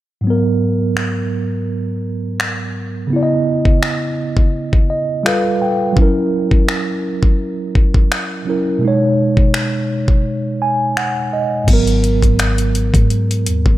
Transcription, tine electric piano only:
0.21 3.05 G#2 medium
0.21 3.06 F#3 medium
0.27 3.08 B3 medium
0.27 3.09 A#4 medium
3.07 5.19 C#3 medium
3.07 5.21 B3 medium
3.13 5.22 E4 medium
3.13 3.21 D5 medium
3.23 4.89 D#5 medium
4.90 5.23 D#5 medium
5.23 5.96 G3 medium
5.23 5.96 F4 medium
5.23 5.97 A4 medium
5.23 5.59 F5 medium
5.28 5.98 B4 medium
5.62 5.94 G5 medium
5.93 8.41 F#3 medium
5.93 8.42 C#4 medium
5.99 8.44 E4 medium
5.99 8.45 A#4 medium
8.45 8.82 F#3 medium
8.45 8.82 C#4 soft
8.45 8.83 E4 soft
8.50 8.84 A#4 medium
8.79 11.62 B2 medium
8.79 11.64 G#3 medium
8.85 11.65 D#4 medium
8.85 11.67 C#5 medium
10.62 10.95 G#5 medium
10.97 11.30 F#5 medium
11.33 11.66 D#5 medium
11.64 13.76 G#2 medium
11.64 13.77 F#3 medium
11.70 13.77 B3 medium
11.70 13.77 A#4 medium

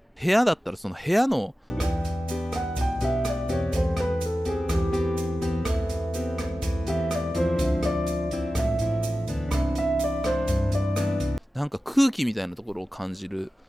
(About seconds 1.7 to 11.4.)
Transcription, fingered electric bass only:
1.81 2.73 E2 medium
2.77 2.99 B1 medium
3.01 3.46 B1 medium
3.49 3.72 E2 medium
3.73 4.66 E2 medium
4.70 4.92 E2 medium
4.94 5.39 E2 medium
5.42 5.64 E2 medium
5.66 6.58 E2 medium
6.62 6.85 E2 medium
6.87 7.32 E2 medium
7.35 7.57 E2 medium
7.59 8.51 D2 medium
8.55 8.78 A1 medium
8.80 9.24 A1 medium
9.27 9.50 D2 medium
9.52 10.44 C2 medium
10.48 10.70 G2 medium
10.72 11.17 G2 medium
11.20 11.38 C2 medium

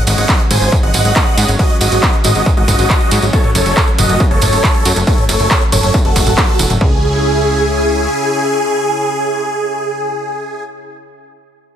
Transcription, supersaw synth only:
0.07 0.42 D#5 medium
0.07 0.42 F#5 loud
0.51 0.77 C5 medium
0.51 0.77 G#5 loud
0.83 1.51 D#5 medium
0.83 1.51 F#5 loud
1.59 1.77 F#4 medium
1.59 1.77 D#5 loud
1.81 2.16 F#4 medium
1.81 2.16 D#5 loud
2.24 2.51 F#4 medium
2.24 2.51 D#5 loud
2.57 3.25 F#4 medium
2.57 3.25 D#5 loud
3.33 3.50 A4 medium
3.33 3.51 C#5 loud
3.55 3.90 A4 medium
3.55 3.90 C#5 loud
3.98 4.24 F#4 medium
3.98 4.24 D#5 medium
4.31 4.98 A4 medium
4.31 4.98 C#5 loud
5.07 5.25 A4 medium
5.07 5.25 C#5 loud
5.29 5.64 A4 medium
5.29 5.64 C#5 loud
5.72 5.98 A4 medium
5.72 5.98 C#5 loud
6.05 6.72 F#4 medium
6.05 6.72 A4 loud
6.81 10.63 G#4 loud

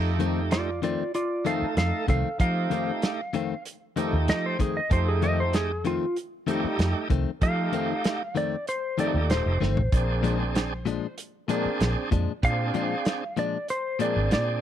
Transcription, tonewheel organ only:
0.00 0.70 A3 medium
0.00 0.70 D#4 medium
0.00 0.71 G4 medium
1.45 2.06 A3 medium
1.45 2.06 D#4 medium
1.45 2.07 A4 medium
2.39 3.21 A3 medium
2.39 3.21 D#4 medium
2.39 3.21 G4 medium
3.96 4.57 A3 medium
3.96 4.57 D#4 medium
3.96 4.58 G4 medium
4.90 5.71 A3 medium
4.90 5.72 D#4 medium
4.90 5.72 G4 medium
6.47 7.08 A3 medium
6.47 7.08 D#4 medium
6.47 7.09 G4 medium
7.41 8.22 A3 medium
7.41 8.23 D#4 medium
7.41 8.23 G4 medium
8.98 9.59 A3 medium
8.98 9.59 D#4 medium
8.98 9.59 G4 medium
9.92 10.73 C4 medium
9.92 10.74 D4 medium
9.92 10.74 G#4 medium
11.49 12.10 C4 medium
11.49 12.10 D4 medium
11.49 12.10 G#4 medium
12.42 13.24 C4 medium
12.42 13.24 D4 medium
12.42 13.24 G#4 medium
13.99 14.60 C4 medium
13.99 14.60 D4 medium
13.99 14.61 G#4 medium

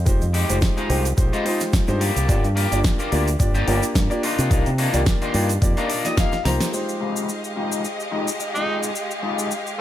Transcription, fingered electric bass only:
0.07 0.19 F1 medium
0.22 0.43 F2 medium
0.50 0.59 F1 medium
0.90 1.12 C2 medium
1.18 1.30 A#1 medium
1.88 2.10 G2 loud
2.16 2.26 C2 medium
2.29 2.41 G1 medium
2.44 2.65 G2 medium
2.72 2.82 G1 medium
3.12 3.35 D2 loud
3.40 3.62 G1 medium
3.68 3.80 G1 loud
3.95 4.07 G2 medium
4.39 4.48 C3 medium
4.51 4.63 C2 medium
4.67 4.88 C3 medium
4.94 5.04 C2 medium
5.34 5.57 G2 medium
5.62 5.74 F2 medium
6.45 6.57 C2 medium

